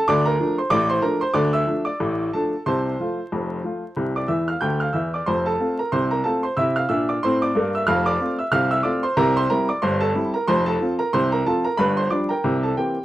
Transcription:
X:1
M:2/4
L:1/16
Q:"Swing 16ths" 1/4=92
K:F
V:1 name="Upright piano"
[dd'] [Bb]2 [cc'] [dd'] [cc'] [Bb] [cc'] | [dd'] [ee']2 [dd']3 [Aa]2 | [cac']8- | [cac'] [dd'] [ee'] [ff'] [gg'] [ff'] [ee'] [dd'] |
[cc'] [Aa]2 [Bb] [cc'] [Bb] [Aa] [cc'] | [ee'] [ff'] [ee'] [dd'] [cc'] [dd']2 [ee'] | [ff'] [dd']2 [ee'] [ff'] [ee'] [dd'] [cc'] | [Bb] [cc'] [Bb] [dd'] [cc'] [Aa]2 [Bb] |
[cc'] [Aa]2 [Bb] [cc'] [Bb] [Aa] [Bb] | [=B=b] [cc'] [dd'] [_Bg_b]2 [Aa] [Gg]2 |]
V:2 name="Upright piano" clef=bass
[D,,D,]2 [F,A,D]2 [A,,,A,,]2 [F,A,D]2 | [D,,D,]2 [F,A,D]2 [A,,,A,,]2 [F,A,D]2 | [C,,C,]2 [F,A,F]2 [F,,,F,,]2 [F,A,F]2 | [C,,C,]2 [E,,E,]2 [D,,D,]2 [E,,E,]2 |
[F,,,F,,]2 [A,CF]2 [C,,C,]2 [A,CF]2 | [C,E]2 [B,,D]2 [A,,C]2 [G,,B,]2 | [F,,,F,,]2 [A,CF]2 [C,,C,]2 [A,CF]2 | [C,,C,]2 [G,CE]2 [G,,,G,,]2 [G,CE]2 |
[F,,,F,,]2 [F,CF]2 [C,,C,]2 [F,CF]2 | [G,,,G,,]2 [F,G,D]2 [C,,C,]2 [E,B,C]2 |]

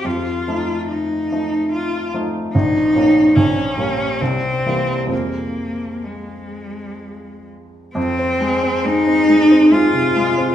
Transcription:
X:1
M:3/4
L:1/16
Q:1/4=69
K:Fm
V:1 name="Cello"
F4 E4 F2 z2 | E4 D4 C4 | B,4 A,6 z2 | C4 E4 F4 |]
V:2 name="Grand piano" clef=bass
F,,2 [F,=A,E]4 [F,A,E]4 [F,A,E]2 | B,,,2 [F,B,D]2 B,,,2 [G,B,D]2 C,,2 [=E,G,B,]2 | [F,,F,A,C]12 | F,, C A, C A, C A, C A, C, A, C |]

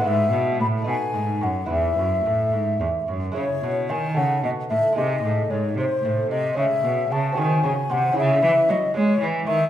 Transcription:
X:1
M:6/8
L:1/8
Q:3/8=75
K:E
V:1 name="Flute"
e2 b g2 f | e4- e z | [K:C#m] c2 g f d e | d2 c ^B2 d |
e2 a g2 f | e2 d c2 e |]
V:2 name="Lute"
[G,B,EB]3 [A,DB]3 | [G,EB]6 | [K:C#m] [G,Ec]3 [DA]3 | [G,DG]6 |
[G,CG]3 [^B,FG]3 | [CEG]6 |]
V:3 name="Lute" clef=bass
G,, B,, A,, B,, G,, F,, | E,, F,, A,, G,, E,, F,, | [K:C#m] C, B,, D, C, B,, A,, | ^B,, A,, G,, B,, A,, B,, |
C, B,, C, D, C, ^B,, | C, E, F, G, E, D, |]
V:4 name="Cello" clef=bass
G,, B,, A,, B,, G,, F,, | E,, F,, A,, G,, E,, F,, | [K:C#m] C, B,, D, C, B,, A,, | ^B,, A,, G,, B,, A,, B,, |
C, B,, C, D, C, ^B,, | C, E, F, G, E, D, |]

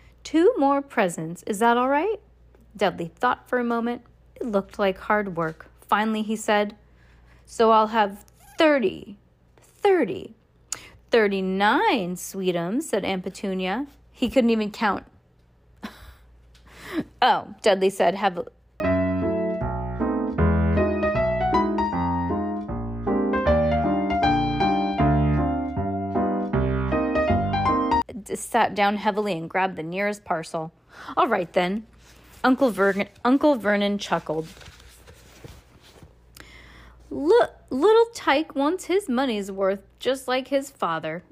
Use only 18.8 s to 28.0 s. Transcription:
X:1
M:4/4
L:1/8
Q:"Swing" 1/4=156
K:Eb
V:1 name="Grand piano"
_f4 z4 | z2 ^d d =e ^f =b _b- | b3 z4 c | d f2 f g2 g2 |
f6- f z | z2 e e f g c' b |]
V:2 name="Grand piano"
_G,,2 [_G,=A,_F] z =B,,,2 [A,=B,C^D] z | [=E,,^G,]2 [G,^D=E^F] z =B,,,2 [G,DEF] z | F,,2 [A,EF] z B,,,2 [A,B,CDG] z | E,,2 [G,DEF] z [B,,,D,]2 [G,DEF] z |
[D,,D,]2 [CDF] z G,,2 [G,=B,^DF] z | C,,2 [B,CE] z G,,,2 [B,CE] z |]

